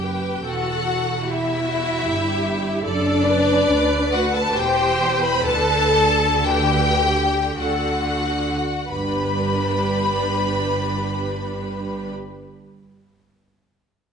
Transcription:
Already playing: double bass section F#1, cello section F#2, violin section G4 G5
0.04 viola section B4
0.45 double bass section E1, cello section E2, violin section F#4 F#5, viola section A4
1.25 violin section E4 E5, viola section G4
1.66 viola section F#4
2.05 double bass section G1, cello section G2, viola section G4
2.84 double bass section F#1, cello section F#2, violin section D4 D5, viola section A4
3.26 viola section B4
3.69 double bass section D2, cello section D2
4.12 violin section F#4 F#5
4.34 violin section A4 A5
4.55 double bass section E1, cello section E2, violin section G4 G5, viola section C5
5.22 violin section B4 B5
5.46 double bass section D2, cello section D3, violin section A4 A5, viola section B4
5.96 viola section A4
6.46 violin section G4 G5, viola section B4
7.02 viola section G4
7.59 double bass section D2, cello section D3, violin section F#4 F#5, viola section A4
8.88 double bass section G1, cello section G2, viola section D4 G4, violin section B4 B5

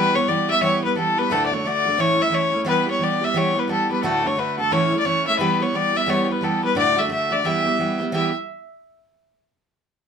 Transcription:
Already playing: steel-string acoustic guitar E3 G3 B3 G4, fiddle B4
0.14 steel-string acoustic guitar G3 B3 G4, fiddle C#5
0.28 steel-string acoustic guitar E3 G3 B3 G4, fiddle D5
0.49 steel-string acoustic guitar G3 B3 G4, fiddle E5
0.61 steel-string acoustic guitar E3 G3 B3 G4, fiddle C#5
0.83 steel-string acoustic guitar G3 B3 G4, fiddle B4
0.95 steel-string acoustic guitar E3 G3 B3 G4, fiddle A4
1.17 steel-string acoustic guitar G3 B3 G4, fiddle B4
1.30 steel-string acoustic guitar D2 A2 D3 A3 D4 F#4, fiddle A4
1.46 fiddle D5
1.52 steel-string acoustic guitar D3 A3 D4 F#4, fiddle C#5
1.64 steel-string acoustic guitar D3 A3 D4 F#4, fiddle D5
1.85 steel-string acoustic guitar D3 A3 D4 F#4
1.97 steel-string acoustic guitar A2 E3 A3 C#4 E4, fiddle C#5
2.17 steel-string acoustic guitar A3 C#4 E4
2.22 fiddle E5
2.30 steel-string acoustic guitar E3 A3 C#4 E4
2.34 fiddle C#5
2.52 steel-string acoustic guitar A3 C#4 E4
2.65 steel-string acoustic guitar E3 G3 B3 G4
2.69 fiddle B4
2.86 steel-string acoustic guitar G3 B3 G4
2.91 fiddle C#5
2.99 steel-string acoustic guitar E3 G3 B3 G4
3.03 fiddle D5
3.21 steel-string acoustic guitar G3 B3 G4, fiddle E5
3.34 steel-string acoustic guitar E3 G3 B3 G4, fiddle C#5
3.55 steel-string acoustic guitar G3 B3 G4
3.59 fiddle B4
3.68 steel-string acoustic guitar E3 G3 B3 G4, fiddle A4
3.89 steel-string acoustic guitar G3 B3 G4, fiddle B4
4.03 steel-string acoustic guitar D2 A2 D3 A3 D4 F#4, fiddle A4
4.24 steel-string acoustic guitar D3 A3 D4 F#4, fiddle C#5
4.36 steel-string acoustic guitar D3 A3 D4 F#4, fiddle B4
4.58 steel-string acoustic guitar D3 A3 D4 F#4, fiddle A4
4.71 steel-string acoustic guitar A2 E3 A3 C#4 E4, fiddle C#5
4.92 steel-string acoustic guitar A3 C#4 E4
5.00 fiddle D5
5.04 steel-string acoustic guitar E3 A3 C#4 E4, fiddle C#5
5.26 steel-string acoustic guitar A3 C#4 E4, fiddle E5
5.39 steel-string acoustic guitar E3 G3 B3 G4, fiddle B4
5.60 steel-string acoustic guitar G3 B3 G4, fiddle C#5
5.73 steel-string acoustic guitar E3 G3 B3 G4, fiddle D5
5.93 steel-string acoustic guitar G3 B3 G4, fiddle E5
6.06 steel-string acoustic guitar E3 G3 B3 G4, fiddle C#5
6.25 steel-string acoustic guitar G4, fiddle C#5
6.30 steel-string acoustic guitar G3 B3, fiddle B4
6.41 steel-string acoustic guitar E3 G3 B3 G4, fiddle A4
6.62 steel-string acoustic guitar G3 B3 G4, fiddle B4
6.75 steel-string acoustic guitar D2 A2 D3 A3 D4 F#4, fiddle D5
6.96 steel-string acoustic guitar D3 A3 D4 F#4, fiddle E5
7.08 steel-string acoustic guitar D3 A3 D4 F#4, fiddle E5
7.30 steel-string acoustic guitar D3 A3 D4 F#4, fiddle D5
7.44 steel-string acoustic guitar E3 G3 B3 G4, fiddle E5
7.64 steel-string acoustic guitar G3 B3 G4
7.78 steel-string acoustic guitar E3 G3 B3 G4
7.99 steel-string acoustic guitar G3 B3 G4
8.12 steel-string acoustic guitar E3 G3 B3 G4, fiddle E5

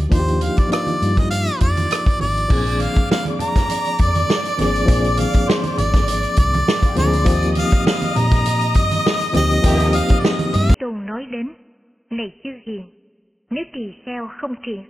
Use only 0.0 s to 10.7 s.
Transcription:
Already playing: reed electric piano F3 A#3 D4 D#4 G4
0.09 fingered electric bass D#2, reed electric piano F3 A#3 D4 D#4 F4, harmonica C5, kick, closed hi-hat
0.19 reed electric piano G4
0.28 closed hi-hat, muted conga
0.41 harmonica F5, closed hi-hat, high conga
0.57 harmonica D5, kick, closed hi-hat
0.69 reed electric piano F3 A#3 D4 D#4 F4, harmonica D5, closed hi-hat, muted conga
0.73 cross-stick
0.87 closed hi-hat, high conga
1.02 fingered electric bass G2, closed hi-hat
1.17 harmonica D#5, kick, cross-stick, closed hi-hat, low conga
1.31 harmonica F5, closed hi-hat
1.47 closed hi-hat
1.60 fingered electric bass F2, harmonica D5, kick, closed hi-hat
1.77 closed hi-hat, high conga
1.90 cross-stick, closed hi-hat, muted conga
2.06 kick, closed hi-hat
2.20 fingered electric bass G#1, harmonica D5, cross-stick, open hi-hat, high conga, low conga
2.37 closed hi-hat
2.48 fingered electric bass A#1, reed electric piano F3 A#3 C4 C#4 G#4, string section D5 D6, kick, crash, muted conga
2.58 reed electric piano D4
2.67 closed hi-hat
2.80 harmonica F5, closed hi-hat, high conga
2.95 kick, closed hi-hat
3.11 harmonica F5, snare
3.25 closed hi-hat, muted conga, high conga
3.39 harmonica A#5, closed hi-hat, low conga
3.56 kick, snare, closed hi-hat, low conga
3.70 closed hi-hat, muted conga
3.85 closed hi-hat, muted conga
3.98 fingered electric bass F2, harmonica D5, kick, closed hi-hat
4.15 closed hi-hat, high conga
4.30 snare
4.45 closed hi-hat
4.57 fingered electric bass G#1, reed electric piano F3 A#3 C4 D4 G#4, harmonica D5, snare, closed hi-hat, high conga, low conga
4.75 closed hi-hat
4.86 fingered electric bass A#1, reed electric piano F3 A#3 C4 D4 G#4, kick, closed hi-hat, muted conga
5.04 closed hi-hat, muted conga
5.17 harmonica F5, closed hi-hat, high conga
5.33 kick, closed hi-hat
5.49 harmonica C5, snare
5.64 closed hi-hat, muted conga, high conga
5.78 fingered electric bass G#1, harmonica D5, closed hi-hat, low conga
5.94 kick, snare, closed hi-hat, low conga
6.08 closed hi-hat, muted conga
6.23 closed hi-hat
6.37 fingered electric bass C2, harmonica D5, kick, closed hi-hat
6.53 closed hi-hat, high conga
6.68 snare
6.83 string section F4 F5, kick, closed hi-hat
6.91 string section G4 G5
6.95 fingered electric bass D2, reed electric piano F3 A#3 C4 D4 G#4, string section G#4 G#5, harmonica D5, snare, closed hi-hat, high conga, low conga
7.06 string section A#4 A#5
7.13 string section C5 C6, closed hi-hat
7.21 reed electric piano F3, string section D5 D6
7.26 fingered electric bass D#2, reed electric piano A#3 C4 D#4 G4, string section D#5 D#6, kick, closed hi-hat
7.42 closed hi-hat, muted conga
7.55 harmonica F5, closed hi-hat, high conga
7.71 kick, closed hi-hat
7.84 harmonica F5, snare, muted conga
8.02 closed hi-hat, muted conga, high conga
8.16 fingered electric bass A#2, harmonica A#5, closed hi-hat, low conga
8.32 kick, snare, closed hi-hat, low conga
8.46 closed hi-hat, muted conga
8.61 closed hi-hat
8.74 fingered electric bass G2, harmonica D#5, kick, closed hi-hat
8.91 closed hi-hat, high conga
9.06 snare
9.21 closed hi-hat, muted conga
9.32 fingered electric bass D2, reed electric piano F3 A#3 C4 D#4, harmonica D#5, snare, closed hi-hat, high conga, low conga
9.37 reed electric piano G4
9.51 closed hi-hat
9.62 fingered electric bass D#2, horn section C3 A#3 G4, reed electric piano F3 A#3 C4 D#4 G4, kick, closed hi-hat
9.80 closed hi-hat, muted conga
9.93 harmonica F5, closed hi-hat, high conga
10.08 kick, closed hi-hat
10.19 harmonica D5, muted conga
10.25 harmonica D#5, snare
10.39 closed hi-hat, muted conga, high conga
10.53 fingered electric bass G2, harmonica F5, closed hi-hat, low conga
10.70 kick, snare, closed hi-hat, low conga

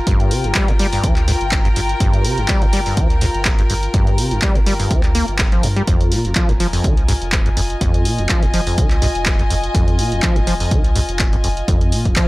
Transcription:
Already playing: string section F4 A#4 G5
0.07 sub bass G1, acid bass G2, kick, closed hi-hat
0.20 closed hi-hat
0.31 acid bass C3, open hi-hat
0.44 sub bass G1, acid bass G2, closed hi-hat
0.55 acid bass G3, kick, clap, closed hi-hat
0.68 sub bass G1, acid bass G2, closed hi-hat
0.79 acid bass G3, open hi-hat
0.93 acid bass G2, open hi-hat
1.04 sub bass D2, acid bass F3, kick, closed hi-hat
1.16 clap, closed hi-hat
1.28 acid bass G#2, open hi-hat
1.41 sub bass G1, closed hi-hat
1.52 kick, clap, closed hi-hat
1.65 acid bass G2, closed hi-hat
1.76 sub bass G1, acid bass G2, open hi-hat
1.89 closed hi-hat
2.00 sub bass G1, acid bass G2, kick, closed hi-hat
2.13 closed hi-hat
2.25 acid bass C3, open hi-hat
2.38 sub bass G1, acid bass G2, closed hi-hat
2.48 acid bass G3, kick, clap, closed hi-hat
2.62 sub bass G1, acid bass G2, closed hi-hat
2.73 acid bass G3, open hi-hat
2.86 acid bass G2, open hi-hat
2.97 sub bass D2, acid bass F3, kick, closed hi-hat
3.10 closed hi-hat
3.21 acid bass G#2, open hi-hat
3.34 sub bass G1, closed hi-hat
3.45 kick, clap, closed hi-hat
3.59 acid bass G2, closed hi-hat
3.70 sub bass G1, acid bass G2, open hi-hat
3.83 closed hi-hat
3.94 sub bass G1, acid bass G2, kick, closed hi-hat
4.07 closed hi-hat
4.18 acid bass C3, open hi-hat
4.31 sub bass G1, acid bass G2, closed hi-hat
4.42 acid bass G3, kick, clap, closed hi-hat
4.55 sub bass G1, acid bass G2, closed hi-hat
4.66 acid bass G3, open hi-hat
4.80 acid bass G2, open hi-hat
4.91 sub bass D2, acid bass F3, kick, closed hi-hat
5.03 clap, closed hi-hat
5.15 acid bass A#3, open hi-hat
5.28 sub bass G1, closed hi-hat
5.39 kick, clap, closed hi-hat
5.52 acid bass F3, closed hi-hat
5.63 acid bass G2, sub bass G2, open hi-hat
5.76 acid bass G3, closed hi-hat
5.87 sub bass F1, acid bass F2, string section F4, kick, closed hi-hat
6.01 closed hi-hat
6.12 acid bass A#2, open hi-hat
6.25 sub bass F1, acid bass F2, closed hi-hat
6.35 acid bass F3, kick, clap, closed hi-hat
6.46 sub bass F1, acid bass F2, string section G#5, closed hi-hat
6.60 acid bass F3, open hi-hat
6.69 acid bass F2, string section D#5, open hi-hat
6.84 sub bass C2, acid bass D#3, kick, closed hi-hat
6.97 closed hi-hat
7.08 acid bass G2, open hi-hat
7.22 sub bass F1, closed hi-hat
7.32 kick, clap, closed hi-hat
7.46 acid bass F2, closed hi-hat
7.57 sub bass F1, acid bass F2, open hi-hat
7.70 closed hi-hat
7.81 sub bass F1, acid bass F2, kick, closed hi-hat
7.94 closed hi-hat
8.05 acid bass A#2, open hi-hat
8.18 sub bass F1, acid bass F2, closed hi-hat
8.29 acid bass F3, kick, clap, closed hi-hat
8.43 sub bass F1, acid bass F2, closed hi-hat
8.54 acid bass F3, open hi-hat
8.67 acid bass F2, open hi-hat
8.78 sub bass C2, acid bass D#3, kick, closed hi-hat
8.91 clap, closed hi-hat
9.02 acid bass G2, open hi-hat
9.15 sub bass F1, closed hi-hat
9.26 kick, clap, closed hi-hat
9.39 acid bass F2, closed hi-hat
9.50 sub bass F1, acid bass F2, open hi-hat
9.64 closed hi-hat
9.75 sub bass F1, acid bass F2, kick, closed hi-hat
9.88 closed hi-hat
9.99 acid bass A#2, open hi-hat
10.12 sub bass F1, acid bass F2, closed hi-hat
10.23 acid bass F3, kick, clap, closed hi-hat
10.36 sub bass F1, acid bass F2, closed hi-hat
10.47 acid bass F3, open hi-hat
10.60 acid bass F2, open hi-hat
10.71 sub bass C2, acid bass D#3, kick, closed hi-hat
10.84 closed hi-hat
10.96 acid bass G2, open hi-hat
11.09 sub bass F1, closed hi-hat
11.19 kick, clap, closed hi-hat
11.33 acid bass F2, closed hi-hat
11.44 sub bass F1, acid bass F2, open hi-hat
11.57 closed hi-hat
11.68 sub bass F1, acid bass F2, kick, closed hi-hat
11.81 closed hi-hat
11.92 acid bass A#2, open hi-hat
12.05 sub bass F1, acid bass F2, kick, closed hi-hat
12.16 acid bass F3, kick, clap, closed hi-hat

